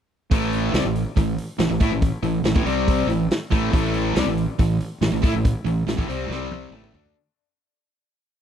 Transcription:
0.31 0.71 A1 medium
0.31 0.73 A2 medium
0.31 0.74 E3 medium
0.31 0.74 A3 loud
0.31 kick loud
0.31 open hi-hat medium
0.53 open hi-hat medium
0.74 0.84 C2 medium
0.74 0.84 C3 medium
0.74 0.84 G3 medium
0.74 snare loud
0.74 open hi-hat medium
0.85 1.04 A1 medium
0.85 1.02 A2 medium
0.85 1.02 E3 medium
0.96 open hi-hat medium
1.17 1.36 A1 medium
1.17 1.34 A2 medium
1.17 1.34 E3 medium
1.17 kick medium
1.17 open hi-hat medium
1.38 open hi-hat medium
1.59 1.69 A1 medium
1.59 1.69 A2 medium
1.59 1.70 E3 medium
1.59 snare loud
1.59 open hi-hat medium
1.71 1.80 A1 medium
1.71 1.81 A2 medium
1.71 1.81 E3 medium
1.81 1.90 A2 loud
1.81 1.91 A3 medium
1.81 1.91 E4 medium
1.81 kick loud
1.81 open hi-hat medium
1.90 2.11 A1 medium
1.90 2.09 A2 medium
1.90 2.09 E3 medium
2.02 kick loud
2.02 open hi-hat medium
2.23 2.43 A1 medium
2.23 2.41 A2 medium
2.23 2.41 E3 medium
2.23 open hi-hat medium
2.44 2.54 A1 medium
2.44 2.54 A2 medium
2.44 2.55 E3 medium
2.44 snare loud
2.44 open hi-hat medium
2.56 2.65 A1 medium
2.56 2.66 A2 medium
2.56 2.66 E3 loud
2.56 kick loud
2.65 3.06 C2 medium
2.65 3.08 C3 loud
2.65 3.08 G3 medium
2.65 3.09 C4 loud
2.65 open hi-hat medium
2.88 kick loud
2.88 open hi-hat medium
3.07 3.28 A1 medium
3.07 3.26 A2 medium
3.07 3.26 E3 medium
3.07 open hi-hat medium
3.31 snare loud
3.31 open hi-hat medium
3.51 3.72 A1 loud
3.51 3.71 A2 medium
3.51 3.72 E3 loud
3.51 3.72 A3 loud
3.51 kick loud
3.51 open hi-hat medium
3.73 4.14 A1 medium
3.73 4.15 A2 loud
3.73 4.16 E3 medium
3.73 4.16 A3 loud
3.73 kick loud
3.73 open hi-hat medium
3.94 open hi-hat medium
4.16 4.26 C2 medium
4.16 4.26 C3 loud
4.16 4.27 G3 loud
4.16 snare loud
4.16 open hi-hat medium
4.26 4.47 A1 medium
4.26 4.45 A2 medium
4.26 4.45 E3 medium
4.38 open hi-hat medium
4.59 4.79 A1 medium
4.59 4.77 A2 medium
4.59 4.77 E3 medium
4.59 kick medium
4.59 open hi-hat medium
4.80 open hi-hat medium
5.01 5.11 A1 medium
5.01 5.12 A2 medium
5.01 5.13 E3 medium
5.01 snare loud
5.01 open hi-hat medium
5.12 5.22 A1 medium
5.12 5.24 A2 medium
5.12 5.23 E3 medium
5.23 5.33 A2 medium
5.23 5.33 A3 medium
5.23 5.34 E4 loud
5.23 kick loud
5.23 open hi-hat medium
5.34 5.54 A1 medium
5.34 5.51 A2 medium
5.34 5.51 E3 medium
5.45 kick loud
5.45 open hi-hat medium
5.65 5.85 A1 medium
5.65 5.83 A2 medium
5.65 5.84 E3 medium
5.65 open hi-hat medium
5.88 5.97 A1 medium
5.88 5.96 A2 medium
5.88 5.97 E3 medium
5.88 snare loud
5.88 open hi-hat medium
5.98 6.08 A1 medium
5.98 6.08 A2 medium
5.98 6.08 E3 loud
5.98 kick loud
6.08 6.28 C2 medium
6.08 6.28 C3 medium
6.08 6.29 G3 medium
6.08 6.29 C4 loud
6.08 open hi-hat medium
6.29 6.69 C2 medium
6.29 6.72 C3 medium
6.29 6.72 G3 medium
6.29 6.72 C4 loud
6.29 snare medium
6.51 high tom medium
6.71 6.92 A1 medium
6.71 6.93 A2 medium
6.71 6.94 E3 medium
6.71 6.93 A3 medium
6.71 mid tom medium
6.83 mid tom medium
6.94 7.14 D2 loud
6.94 7.14 D3 medium
6.94 7.15 A3 loud
6.94 7.15 D4 loud
6.94 floor tom loud
7.05 floor tom medium

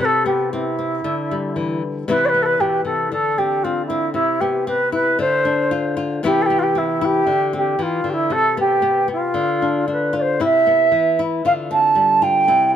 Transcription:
0.00 1.00 C3 medium
0.00 0.06 B4 loud
0.05 0.24 A4 loud
0.26 1.00 B3 medium
0.26 0.49 G4 medium
0.52 0.77 C4 medium
0.52 1.78 E4 medium
0.79 1.01 C4 medium
1.04 2.05 D3 medium
1.31 2.08 G3 medium
1.56 1.81 E3 medium
2.08 2.60 C3 medium
2.08 3.09 E3 medium
2.08 2.33 B3 medium
2.08 3.10 C4 medium
2.08 3.13 E4 medium
2.08 2.26 B4 loud
2.25 2.43 B4 loud
2.25 2.29 D5 loud
2.34 3.09 B3 medium
2.42 2.46 A4 loud
2.42 2.62 B4 loud
2.60 2.84 B2 medium
2.60 2.84 G4 medium
2.85 3.11 C3 medium
2.85 3.09 A4 medium
3.12 4.16 D3 medium
3.12 3.39 A4 loud
3.38 3.63 C4 medium
3.38 3.65 G4 medium
3.63 3.89 C4 medium
3.63 3.85 F4 medium
3.86 4.13 C4 medium
3.86 4.12 E4 medium
4.13 5.16 C3 medium
4.13 4.42 E4 loud
4.40 5.17 B3 medium
4.40 4.67 G4 medium
4.67 5.17 C4 medium
4.67 4.92 B4 medium
4.92 5.19 E4 medium
4.92 5.18 B4 loud
5.19 6.23 D3 medium
5.19 5.94 C5 loud
5.45 6.21 D4 medium
5.71 5.95 F4 medium
5.97 6.20 F4 medium
6.23 7.25 C3 medium
6.23 7.25 E3 medium
6.23 6.49 B3 medium
6.23 6.74 C4 medium
6.23 7.00 E4 medium
6.23 6.43 G4 loud
6.42 6.47 A4 loud
6.46 6.60 G4 loud
6.50 7.25 B3 medium
6.59 6.64 F4 loud
6.63 6.79 G4 loud
6.75 7.25 C4 medium
6.75 7.06 E4 medium
7.01 7.28 E4 medium
7.01 7.55 G4 loud
7.27 7.78 D3 medium
7.53 8.29 C4 medium
7.53 7.83 G4 medium
7.79 8.04 E3 medium
7.79 8.11 F4 medium
8.04 8.31 D3 medium
8.09 8.34 E4 loud
8.09 8.14 G4 medium
8.30 9.32 C3 medium
8.30 8.58 A4 loud
8.57 8.81 B3 medium
8.57 9.07 G4 medium
8.82 9.07 B3 medium
9.08 9.32 B3 medium
9.12 9.85 F4 medium
9.34 10.39 D3 medium
9.62 9.86 D4 medium
9.88 10.37 D4 medium
9.92 10.15 B4 medium
10.13 10.37 F4 medium
10.17 10.40 C5 medium
10.17 10.22 D5 medium
10.40 10.92 C3 medium
10.40 11.18 E4 medium
10.44 11.19 E5 loud
10.67 11.42 B3 medium
10.92 11.41 E3 medium
11.19 11.45 E4 medium
11.45 12.49 D3 medium
11.45 12.21 F4 medium
11.45 11.52 F5 loud
11.71 12.46 C4 medium
11.71 12.24 A5 loud
11.95 12.74 G3 medium
12.22 12.45 F4 medium
12.22 12.74 G5 loud
12.48 12.75 C3 medium
12.48 12.75 E4 medium

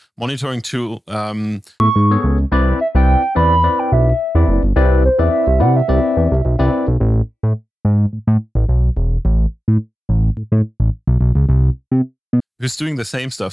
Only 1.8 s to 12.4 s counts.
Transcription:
1.80 2.24 C#6 loud
1.96 2.17 G#2 loud
2.11 2.37 B3 medium
2.11 2.37 G#4 medium
2.11 2.37 A4 medium
2.11 2.37 C#5 medium
2.24 2.45 C#2 medium
2.52 2.73 C2 loud
2.52 2.78 C4 medium
2.52 2.78 E4 medium
2.52 2.78 B4 medium
2.52 2.79 D5 loud
2.81 2.87 E5 medium
2.95 3.16 C2 loud
2.95 3.21 C4 medium
2.95 3.21 E4 medium
2.95 3.21 B4 medium
2.95 3.21 D5 medium
2.95 3.34 G5 loud
3.35 3.69 E2 loud
3.35 3.54 C4 medium
3.35 3.54 E4 medium
3.35 3.54 B4 medium
3.35 3.54 D5 medium
3.35 3.81 B5 loud
3.63 4.08 C4 medium
3.63 4.08 E4 medium
3.63 4.08 B4 medium
3.63 4.09 D5 medium
3.79 3.94 G5 loud
3.92 4.13 B1 medium
3.92 4.48 E5 medium
4.35 4.45 E2 loud
4.35 4.61 C4 medium
4.35 4.61 E4 medium
4.35 4.61 B4 medium
4.35 4.61 D5 medium
4.48 4.59 F#1 medium
4.63 4.73 G1 medium
4.76 5.09 C2 loud
4.76 5.02 C4 medium
4.76 5.02 E4 medium
4.76 5.03 B4 medium
4.76 5.03 D5 loud
5.05 5.18 C5 medium
5.18 5.29 E2 medium
5.18 5.45 C4 medium
5.18 5.45 E4 medium
5.18 5.45 B4 medium
5.18 5.45 D5 medium
5.18 5.63 E5 loud
5.47 5.62 C2 loud
5.59 5.82 C3 loud
5.59 5.78 C4 medium
5.59 5.78 E4 medium
5.59 5.78 B4 medium
5.59 5.78 D5 medium
5.59 5.78 F#5 loud
5.76 6.73 E5 medium
5.88 6.00 C2 medium
5.88 6.33 C4 medium
5.88 6.33 E4 medium
5.88 6.33 B4 medium
5.88 6.33 D5 medium
6.17 6.28 E2 medium
6.32 6.41 C2 medium
6.45 6.56 B1 medium
6.59 6.69 C2 medium
6.59 6.85 C4 medium
6.59 6.85 E4 medium
6.59 6.85 B4 medium
6.59 6.86 D5 medium
6.87 6.97 B1 medium
7.00 7.22 A1 loud
7.43 7.53 A2 loud
7.85 8.06 G#2 medium
8.13 8.19 A2 soft
8.27 8.37 A2 loud
8.55 8.65 A1 medium
8.69 8.90 B1 medium
8.97 9.18 E1 medium
9.25 9.46 A1 loud
9.68 9.78 A2 medium
10.09 10.30 A1 medium
10.37 10.43 A2 soft
10.52 10.62 A2 loud
10.80 10.90 A1 medium
11.07 11.18 B1 medium
11.21 11.32 B1 medium
11.35 11.46 C#2 medium
11.49 11.70 C2 loud
11.91 12.02 C3 medium
12.33 12.40 B2 loud

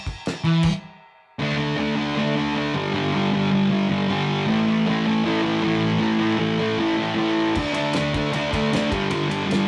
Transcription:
0.07 kick loud
0.07 crash medium
0.26 snare loud
0.26 crash medium
0.44 0.63 E3 loud
0.44 crash medium
0.63 kick loud
0.63 crash loud
1.39 1.76 D3 medium
1.39 1.60 A3 medium
1.39 1.57 D4 loud
1.58 1.78 A3 medium
1.58 1.79 D4 medium
1.77 2.14 D3 medium
1.77 1.97 A3 medium
1.77 1.95 D4 medium
1.96 2.15 A3 medium
1.96 2.17 D4 medium
2.15 2.54 D3 loud
2.15 2.37 A3 loud
2.15 2.34 D4 loud
2.35 2.55 A3 medium
2.35 2.56 D4 medium
2.55 2.73 D3 medium
2.55 2.74 A3 medium
2.55 2.75 D4 medium
2.74 2.92 G2 medium
2.74 2.93 D3 medium
2.74 2.95 G3 loud
2.93 3.31 G2 loud
2.93 3.15 D3 loud
2.93 3.12 G3 loud
3.13 3.31 D3 medium
3.13 3.33 G3 medium
3.32 3.68 G2 medium
3.32 3.52 D3 medium
3.32 3.50 G3 medium
3.51 3.70 D3 medium
3.51 3.70 G3 medium
3.70 4.07 G2 loud
3.70 3.90 D3 loud
3.70 3.88 G3 loud
3.89 4.08 D3 medium
3.89 4.09 G3 medium
4.08 4.46 G2 medium
4.08 4.46 D3 medium
4.08 4.47 G3 medium
4.46 4.86 A2 medium
4.46 4.69 E3 loud
4.46 4.66 A3 loud
4.66 4.87 E3 medium
4.66 4.88 A3 medium
4.86 5.23 A2 medium
4.86 5.07 E3 medium
4.86 5.05 A3 medium
5.06 5.24 E3 medium
5.06 5.26 A3 medium
5.24 5.61 A2 loud
5.24 5.44 E3 loud
5.24 5.42 A3 loud
5.43 5.62 E3 medium
5.43 5.64 A3 medium
5.62 5.98 A2 medium
5.62 6.00 E3 medium
5.62 6.02 A3 medium
5.99 6.36 A2 loud
5.99 6.21 E3 loud
5.99 6.19 A3 loud
6.19 6.37 E3 medium
6.19 6.40 A3 medium
6.38 6.77 A2 medium
6.38 6.60 E3 medium
6.38 6.58 A3 medium
6.59 6.78 E3 medium
6.59 6.79 A3 medium
6.78 7.14 A2 medium
6.78 6.98 E3 loud
6.78 6.96 A3 loud
6.97 7.16 E3 medium
6.97 7.17 A3 medium
7.15 7.53 A2 medium
7.15 7.54 E3 medium
7.15 7.55 A3 medium
7.55 7.93 D3 medium
7.55 7.75 A3 loud
7.55 7.73 D4 loud
7.55 kick loud
7.55 crash loud
7.74 7.94 A3 medium
7.74 7.96 D4 medium
7.74 ride medium
7.93 8.31 D3 medium
7.93 8.16 A3 medium
7.93 8.13 D4 medium
7.93 snare loud
7.93 ride loud
8.14 8.32 A3 medium
8.14 8.34 D4 medium
8.14 kick medium
8.14 ride medium
8.32 8.71 D3 loud
8.32 8.53 A3 loud
8.32 8.51 D4 loud
8.32 ride loud
8.52 8.73 A3 medium
8.52 8.73 D4 medium
8.52 kick loud
8.52 ride medium
8.72 8.90 D3 medium
8.72 8.91 A3 medium
8.72 8.91 D4 medium
8.72 snare loud
8.72 ride loud
8.91 9.09 G2 medium
8.91 9.10 D3 medium
8.91 9.11 G3 loud
8.91 kick loud
8.91 ride medium
9.10 9.45 G2 loud
9.10 9.29 D3 loud
9.10 9.27 G3 loud
9.10 ride loud
9.28 9.46 D3 medium
9.28 9.47 G3 medium
9.28 ride medium
9.46 9.67 G2 medium
9.46 9.67 D3 medium
9.46 9.65 G3 medium
9.51 snare loud
9.51 ride loud

